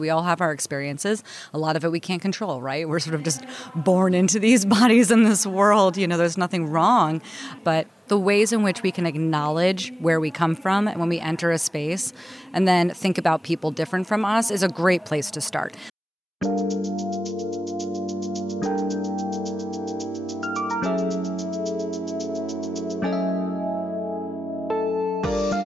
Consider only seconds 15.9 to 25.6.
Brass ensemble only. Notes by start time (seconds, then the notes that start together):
16.43 G2 G3 A#3 F4
18.63 E4
20.84 F#2 F#3 A3
25.24 G3 A#3 D4 F4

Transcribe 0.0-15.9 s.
We all have our experiences. A lot of it we can't control, right? We're sort of just born into these bodies in this world. You know, there's nothing wrong. But the ways in which we can acknowledge where we come from when we enter a space and then think about people different from us is a great place to start.